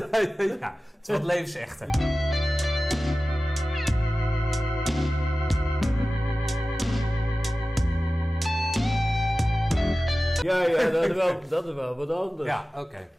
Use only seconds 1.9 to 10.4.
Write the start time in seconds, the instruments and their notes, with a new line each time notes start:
1.94 fingered electric bass D2, clean electric guitar D3 C4 E4 F#4, tonewheel organ E4 F#4 C5, kick, closed hi-hat
2.00 electric slide guitar E5
2.33 electric slide guitar D5
2.59 closed hi-hat
2.64 electric slide guitar D5
2.91 fingered electric bass D2, clean electric guitar D3 C4 E4 F#4, snare, closed hi-hat
3.56 closed hi-hat
3.87 fingered electric bass A1, kick, closed hi-hat
4.53 closed hi-hat
4.85 fingered electric bass D2, clean electric guitar D3 C4 E4 F#4, snare, closed hi-hat
5.50 fingered electric bass D2, kick, closed hi-hat
5.81 fingered electric bass A1, clean electric guitar A2 G3 B3 C#4, tonewheel organ C#4 G4 B4, kick, closed hi-hat
6.48 closed hi-hat
6.79 fingered electric bass A1, clean electric guitar A2 G3 B3 C#4, snare, closed hi-hat
7.44 closed hi-hat
7.77 fingered electric bass E2, kick, closed hi-hat
8.42 closed hi-hat
8.46 electric slide guitar A5
8.74 fingered electric bass A1, clean electric guitar A2 G3 B3 C#4, snare, closed hi-hat
8.80 electric slide guitar G5
9.39 fingered electric bass A1, kick, closed hi-hat
9.70 fingered electric bass E1, clean electric guitar E3 G#3 D4 F#4, tonewheel organ D4 F#4 G#5, kick, closed hi-hat
9.77 electric slide guitar E5
10.08 electric slide guitar D5
10.36 electric slide guitar B4, closed hi-hat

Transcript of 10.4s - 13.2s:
ja, ja, dat, is wel, dat is wel wat anders. Ja, oké.